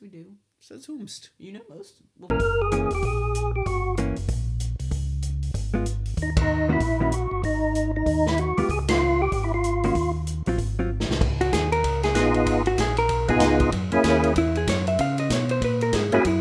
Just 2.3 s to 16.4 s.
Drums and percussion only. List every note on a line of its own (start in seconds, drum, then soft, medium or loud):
2.40 kick soft
2.40 open hi-hat soft
2.72 closed hi-hat soft
2.91 open hi-hat soft
3.02 kick soft
3.02 open hi-hat soft
3.35 closed hi-hat medium
3.66 kick soft
3.66 open hi-hat soft
3.97 closed hi-hat soft
4.16 open hi-hat soft
4.28 kick soft
4.28 open hi-hat soft
4.60 closed hi-hat soft
4.80 open hi-hat soft
4.91 kick soft
4.91 open hi-hat soft
5.22 closed hi-hat soft
5.43 open hi-hat soft
5.54 kick soft
5.54 open hi-hat soft
5.86 closed hi-hat medium
6.06 open hi-hat soft
6.17 kick soft
6.17 open hi-hat soft
6.37 kick medium
6.37 ride medium
6.80 kick soft
6.80 open hi-hat soft
7.12 closed hi-hat soft
7.43 kick soft
7.43 open hi-hat soft
7.75 closed hi-hat medium
8.06 kick soft
8.06 open hi-hat soft
8.26 snare medium
8.38 closed hi-hat medium
8.58 open hi-hat soft
8.69 kick soft
8.69 open hi-hat soft
8.88 snare medium
8.88 ride medium
9.32 kick soft
9.32 open hi-hat soft
9.64 closed hi-hat soft
9.83 open hi-hat soft
9.95 kick soft
9.95 open hi-hat soft
10.27 closed hi-hat soft
10.46 open hi-hat soft
10.58 kick soft
10.58 open hi-hat soft
11.00 snare medium
11.11 snare medium
11.21 kick medium
11.21 crash medium
11.41 ride soft
11.52 kick soft
11.52 snare medium
11.52 hi-hat pedal medium
11.52 ride medium
11.72 ride soft
11.84 kick soft
11.84 ride medium
12.03 snare soft
12.03 ride soft
12.15 kick soft
12.15 snare medium
12.15 hi-hat pedal soft
12.15 ride medium
12.34 ride soft
12.46 kick soft
12.46 ride medium
12.66 ride soft
12.78 kick soft
12.78 snare medium
12.78 hi-hat pedal soft
12.78 ride medium
12.97 ride soft
13.09 kick soft
13.09 ride medium
13.28 kick soft
13.28 ride soft
13.40 kick soft
13.40 snare medium
13.40 hi-hat pedal medium
13.40 ride medium
13.60 kick soft
13.60 ride soft
13.72 kick soft
13.72 ride medium
13.92 ride soft
14.04 kick soft
14.04 snare medium
14.04 hi-hat pedal medium
14.04 ride medium
14.24 ride soft
14.36 kick soft
14.36 ride medium
14.55 ride soft
14.67 kick soft
14.67 snare medium
14.67 hi-hat pedal medium
14.67 ride medium
14.87 ride soft
14.99 kick soft
14.99 ride medium
15.18 ride soft
15.30 kick soft
15.30 snare medium
15.30 hi-hat pedal medium
15.30 ride medium
15.49 ride soft
15.62 kick soft
15.62 ride medium
15.81 ride soft
15.93 kick soft
15.93 snare medium
15.93 hi-hat pedal medium
15.93 ride medium
16.12 ride soft
16.25 kick soft
16.25 ride medium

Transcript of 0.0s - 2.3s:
we do. Says whomst. You know most. We'll